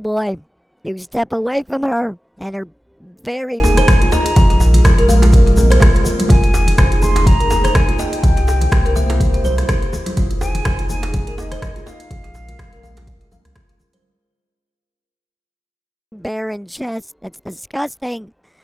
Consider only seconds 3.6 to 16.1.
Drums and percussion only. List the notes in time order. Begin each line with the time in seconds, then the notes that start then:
3.63 djembe slap, djembe tone, high conga, shaker
3.77 cross-stick, closed hi-hat, mid tom, shaker
3.88 kick, cross-stick, closed hi-hat, djembe tone, shaker
4.02 closed hi-hat, high conga, shaker
4.12 djembe slap, djembe tone, shaker
4.26 closed hi-hat, shaker
4.36 kick, closed hi-hat, djembe tone, shaker
4.50 closed hi-hat, shaker
4.60 djembe slap, djembe tone, shaker
4.74 closed hi-hat, mid tom, shaker
4.85 kick, cross-stick, closed hi-hat, djembe tone, shaker
4.98 closed hi-hat, shaker
5.09 mid tom, djembe tone, high conga, shaker
5.22 closed hi-hat, djembe slap, shaker
5.32 kick, closed hi-hat, djembe tone, shaker
5.47 closed hi-hat, shaker
5.57 djembe tone, high conga, low conga, shaker
5.71 cross-stick, closed hi-hat, high conga, shaker
5.80 kick, cross-stick, closed hi-hat, djembe tone, shaker
5.95 closed hi-hat, shaker
6.05 mid tom, djembe tone, high conga, shaker
6.19 closed hi-hat, low conga, shaker
6.29 kick, closed hi-hat, djembe tone, shaker
6.43 closed hi-hat, shaker
6.54 djembe slap, djembe tone, shaker
6.68 closed hi-hat, mid tom, shaker
6.78 kick, cross-stick, closed hi-hat, djembe tone, shaker
6.91 closed hi-hat, shaker
7.02 mid tom, djembe tone, high conga, shaker
7.16 closed hi-hat, djembe slap, shaker
7.26 kick, closed hi-hat, high conga, djembe tone, shaker
7.40 closed hi-hat, shaker
7.51 djembe slap, high conga, djembe tone, shaker
7.65 cross-stick, closed hi-hat, mid tom, shaker
7.75 kick, cross-stick, closed hi-hat, djembe tone, shaker
7.89 closed hi-hat, high conga, shaker
7.99 djembe slap, djembe tone, shaker
8.13 closed hi-hat, shaker
8.23 kick, closed hi-hat, djembe tone, shaker
8.37 closed hi-hat, shaker
8.48 djembe slap, djembe tone, shaker
8.61 closed hi-hat, mid tom, shaker
8.72 kick, cross-stick, closed hi-hat, djembe tone, shaker
8.86 closed hi-hat, shaker
8.96 mid tom, djembe tone, high conga, shaker
9.10 closed hi-hat, djembe slap, shaker
9.20 kick, closed hi-hat, djembe tone, shaker
9.34 closed hi-hat, shaker
9.44 djembe tone, high conga, low conga, shaker
9.58 cross-stick, closed hi-hat, high conga, shaker
9.68 kick, cross-stick, closed hi-hat, djembe tone, shaker
9.82 closed hi-hat, shaker
9.93 mid tom, high conga, djembe tone, shaker
10.06 closed hi-hat, low conga, shaker
10.17 kick, closed hi-hat, djembe tone, shaker
10.31 closed hi-hat, shaker
10.41 djembe slap, djembe tone, shaker
10.55 closed hi-hat, mid tom, shaker
10.65 kick, cross-stick, closed hi-hat, djembe tone, shaker
10.79 closed hi-hat, shaker
10.89 mid tom, djembe tone, high conga, shaker
11.03 closed hi-hat, djembe slap, shaker
11.13 kick, closed hi-hat, djembe tone, high conga, shaker
11.27 closed hi-hat, shaker
11.38 djembe slap, high conga, djembe tone, shaker
11.52 cross-stick, closed hi-hat, mid tom, shaker
11.62 kick, cross-stick, closed hi-hat, djembe tone, shaker
11.76 closed hi-hat, high conga, shaker
11.86 djembe slap, djembe tone, shaker
12.00 closed hi-hat, shaker
12.11 kick, closed hi-hat, djembe tone, shaker
12.24 closed hi-hat, shaker
12.34 djembe slap, djembe tone, shaker
12.49 closed hi-hat, mid tom, high conga, shaker
12.59 kick, cross-stick, closed hi-hat, djembe tone, shaker
12.73 closed hi-hat, shaker
12.82 mid tom, high conga, djembe tone, shaker
12.97 closed hi-hat, djembe slap, low conga, shaker
13.07 kick, closed hi-hat, djembe tone, shaker
13.21 closed hi-hat, shaker
13.31 djembe tone, high conga, low conga, shaker
13.45 cross-stick, closed hi-hat, high conga, shaker
13.56 kick, cross-stick, closed hi-hat, djembe tone, shaker
13.69 closed hi-hat, shaker
13.80 mid tom, djembe tone, shaker
13.93 closed hi-hat, low conga, shaker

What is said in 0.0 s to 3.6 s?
boy. You step away from her and her very